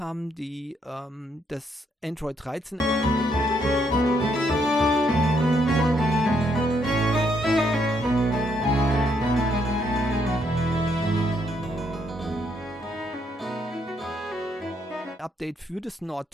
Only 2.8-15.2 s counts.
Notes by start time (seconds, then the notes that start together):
Already playing: D2 C#4 C#5 C#6
2.89 F#4 D5
3.03 D2 B3 A4 B4 B5
3.18 D4 F#4
3.32 C#2 A3 A4 A5
3.48 G4 A4
3.62 C#2 C#4 G4 A4 C#5 C#6
3.77 G4 A4
3.91 C#2 B3 E4 A4 B4 B5
4.05 G4
4.20 C#2 A3 E4 A4 A5
4.35 E4 G4 A4 E5 E6
4.50 D2 D4 A4 D5 D6
4.65 F#4 A4
4.79 D2 G#4 A4
4.94 F#4 A4
5.08 D#2 A3 B3 A4 A5
5.23 B4
5.38 B3 A4 B4 B5
5.53 B4
5.67 D#2 B3 C#4 F#4 C#5 C#6
5.81 B3 B4 B5
5.96 A3 B3 F#4 A4 A5
6.12 B4
6.25 E1 E2 G#3 B3 G#4 G#5
6.41 E5
6.55 B3 B4 D#5 B5
6.70 E5
6.84 A1 A2 C#4 C#5 C#6
7.00 A4
7.14 C#4 D#4 G#4 D#5 D#6
7.30 A4
7.43 A1 A2 C#4 E4 E5 E6
7.58 D#4 A4 D#5 D#6
7.73 C#4 E4 C#5 C#6
7.89 A4
8.03 B1 B2 B3 D#4 B4 B5
8.18 A4
8.32 A3 D#4 G#4 A4 A5
8.47 A4
8.62 C#2 C#3 G#3 E4 G#4 G#5
8.77 G#4
8.91 A3 F#4 A4 A5
9.06 G#4
9.21 B1 B2 B3 E4 B4 B5
9.36 A3 A4 B4 A5
9.51 G#3 G#4 A4 G#5
9.65 G#3 G#4 B4 G#5
9.80 B1 B2 A3 D#4 A4 A5
9.96 B4
10.11 G#3 G#4 A4 G#5
10.26 F#3 F#4 B4 F#5
10.41 E1 E2 E3 E4 E5
10.57 B4
10.72 A4
10.88 B4
11.02 G#1 G#2 E4
11.17 G#4
11.32 E4
11.48 B4
11.63 F#1 F#2 C#5
11.78 B4
11.94 G#4
12.09 B3
12.19 E2 G#3 B3 E4 G#4 G#5 B5
12.24 E2 B3
12.53 C#4
12.83 G#2 D#4 B4
13.13 C#4
13.39 B2 A3 B3 D#4 F#4 B4 F#5
13.43 B2
13.72 E4
13.88 F#4
13.98 E2 G#3 B3 E4 G#4 E5
14.02 E2 C#5 E5
14.32 F#4
14.61 F#2 E4 B4 E5 G#5
14.91 D#4
15.06 C#4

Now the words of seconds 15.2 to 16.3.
Update für das Nord